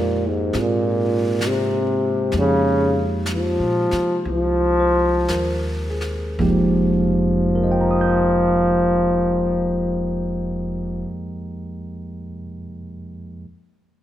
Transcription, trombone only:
Already playing: A#2
0.28 G#2
0.60 A#2
1.48 C3
2.38 C#3
3.33 F3
4.30 F3
6.45 F3

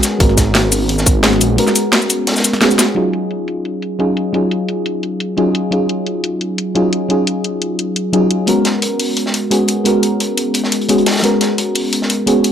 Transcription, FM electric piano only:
Already playing: G#3 B3 C#4 F#4 G#4 A#4
0.19 G#3 B3 C#4 F#4 A#4
1.23 G#3 B3 C#4 F#4 G#4
1.57 G#3 B3 C#4 F#4 A#4
2.61 G#3 B3 C#4 F#4 G#4
2.95 F#3 C#4 D#4 F4 G#4
3.99 F#3 C#4 D#4 F4 G#4
4.33 F#3 C#4 D#4 F4 G#4
5.37 F#3 C#4 D#4 F4 G#4
5.71 F#3 C#4 D#4 F4 G#4
6.75 F#3 C#4 D#4 F4 G#4
7.09 F#3 C#4 D#4 F4 G#4
8.13 F#3 C#4 D#4 F4 G#4
8.46 G#3 B3 C#4 F#4 A#4
9.51 G#3 B3 C#4 F#4 G#4
9.84 G#3 B3 C#4 F#4 A#4
10.89 G#3 B3 C#4 F#4 G#4
11.22 G#3 B3 C#4 F#4 A#4
12.26 G#3 B3 C#4 F#4 G#4

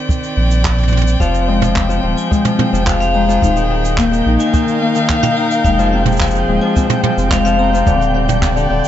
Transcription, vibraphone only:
1.20 F5
2.17 G#5
2.87 F5
3.00 F5
3.14 A#5
3.42 F5
4.40 G#5
5.09 F5
5.23 F5
5.37 A#5
5.65 F5
6.61 G#5
7.31 F5
7.45 F5
7.59 A#5
7.87 F5
8.84 G5

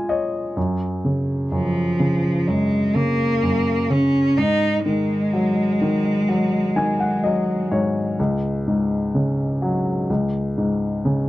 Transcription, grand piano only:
Already playing: C#3 G#3 F4 G#4 G#5
0.09 C#5 D#5
0.57 F#2
1.05 C#3
1.52 F#2
1.99 C#3
2.48 F#2
2.95 C#3
3.43 F#2
3.90 C#3
4.38 G#2
4.86 D#3
5.33 F#3
5.81 D#3
6.29 F#3
6.76 D#3 G#5
7.00 F#5
7.24 F#3 D#5
7.72 G#2 C#5
8.19 C#2
8.67 G#2
9.15 C#3
9.62 F#3
10.10 C#2
10.58 G#2
11.05 C#3

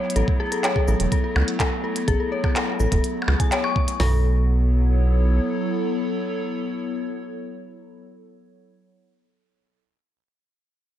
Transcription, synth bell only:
0.16 A4
0.40 G#4
0.52 A4
0.64 C#5
0.76 G#4
0.88 A4
1.12 A4
1.24 A4
1.60 A4
1.84 A4
2.08 G#4
2.20 A4
2.32 C#5
2.44 G#4
2.56 A4
2.80 A4
2.92 A4
3.28 G#4
3.40 G#5
3.52 C#5
3.64 C#6
4.00 A4

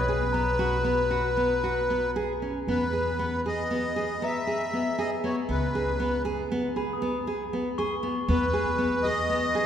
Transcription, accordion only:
Already playing: B4
2.68 B4
3.47 D#5
4.24 E5
4.99 D#5
5.24 C#5
5.51 B4
8.29 B4
9.03 D#5

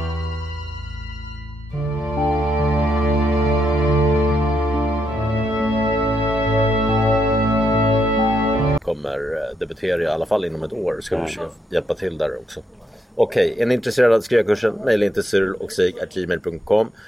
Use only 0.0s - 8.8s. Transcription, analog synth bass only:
1.73 D3
2.17 D4
2.59 D3
3.03 D3
3.46 D3
3.88 D3
4.31 D3
4.74 D4
5.17 A2
5.60 A3
6.03 A2
6.47 A2
6.89 A2
7.31 A2
7.74 A2
8.17 A3
8.60 D3

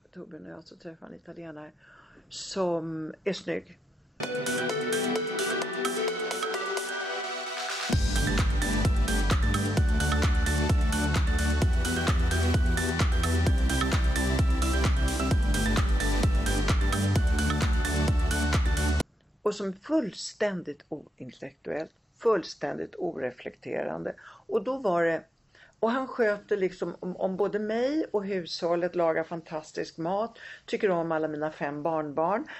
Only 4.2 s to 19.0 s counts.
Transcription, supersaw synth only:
4.23 B3 F#4 G4 E5 F#5
4.46 B3 F#4 G4 E5 F#5
4.58 B3 F#4 G4 E5 G5
4.70 B3 F#4 G4 E5 A5
4.93 B3 F#4 G4 E5 G5
5.39 B3 F#4 G4 E5 F#5
5.50 B3 F#4 G4 E5 G5
5.62 B3 F#4 G4 A5
5.85 B3 F#4 G4 E5 G5
6.08 B3
6.31 B3 F#4 G4 E5 F#5
6.43 B3 F#4 G4 E5 G5
6.54 B3 F#4 G4 E5 F#5
6.77 B3 F#4 G4 E5
6.89 B3 F#4 G4 E5 G5
7.00 B3 F#4 G4 E5 F#5
7.23 B3 F#4 G4 E5 F#5
7.46 B3 F#4 G4 E5 F#5
7.69 B3 F#4 G4 E5 F#5
7.93 A3 D4 G4
8.16 A3 D4 G4 B4 G5
8.27 A3 D4 G4 B4 A5
8.62 A3 D4 G4 B4 A5
8.85 A3 D4 G4 B4 E5
9.08 A3 D4 G4 B4 G5
9.42 A3 D4 G4 B4 A5
9.54 A3 D4 G4 B4 G5
9.77 A3 D4 F#4 D5 F#5
10.00 A3 D4 F#4 D5 F#5
10.12 A3 D4 F#4 D5 A5
10.23 A3 D4 F#4 D5 F#5
10.46 A3 D4 F#4 D5 A5
10.93 A3 D4 F#4 D5 F#5
11.27 A3 D4 F#4 D5 A5
11.39 A3 D4 F#4 D5 F#5
11.62 B3 F#4 G4 E5 F#5
11.85 B3 F#4 G4 E5 F#5
11.96 B3 F#4 G4 E5 G5
12.31 B3 F#4 G4 E5 G5
12.54 E5
12.77 B3 F#4 G4 E5 A5
13.12 B3 F#4 G4 E5 G5
13.23 B3 F#4 G4 E5 A5
13.47 C4 E4 G4 D5 G5
13.70 C4 E4 G4 D5 G5
13.81 C4 E4 G4 D5 A5
13.93 C4 E4 G4 D5 G5
14.16 C4 E4 G4 D5 A5
14.62 C4 E4 G4 D5 E5
14.73 C4 E4 G4 D5 G5
14.96 C4 E4 G4 D5 G5
15.19 C4 E4 G4 D5 E5
15.31 A3 D4 G4 B4
15.54 A3 D4 G4 B4 G5
15.66 A3 D4 G4 B4 A5
16.00 A3 D4 G4 B4 A5
16.23 A3 D4 G4 B4 E5
16.46 A3 D4 G4 B4 G5
16.81 A3 D4 G4 B4 A5
16.92 A3 D4 G4 B4 G5
17.16 A3 D4 F#4 D5 F#5
17.39 A3 D4 F#4 D5 F#5
17.50 A3 D4 F#4 D5 A5
17.85 A3 D4 F#4 D5 A5
18.31 A3 D4 F#4 D5 F#5
18.66 A3 D4 F#4 D5 A5
18.77 A3 D4 F#4 D5 F#5

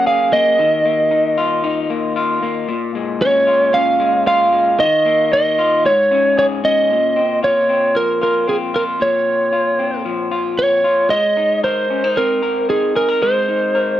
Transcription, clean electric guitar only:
Already playing: F#3 A#3 C#4
0.06 G#4
0.33 A#3
0.59 D#3
0.85 A#3
1.11 D#4
1.38 F4
1.64 D#4
1.90 A#3
2.16 F4
2.43 A#3
2.69 A#2
2.95 G#3
3.21 C#4
3.47 F4
3.73 C#4
4.00 G#3
4.26 F4
4.53 G#3
4.79 D#3
5.05 A#3
5.32 D#4
5.59 F4
5.85 G#2
6.11 C#4
6.37 G#4
6.64 C#4
6.90 A#2
7.16 C4
7.43 F4
7.69 C4
7.95 F3
8.21 F4
8.48 C4
8.74 F4
9.00 A#2
9.52 F4
9.79 C4
10.05 F3
10.31 F4
10.84 F4
11.11 G#3
11.37 D#4
11.63 A#4
11.90 C#4
12.04 D#4
12.17 C4
12.43 A#4
12.69 D#4
12.95 G#4
13.09 A#4
13.22 G#3
13.48 D#4
13.75 A#4

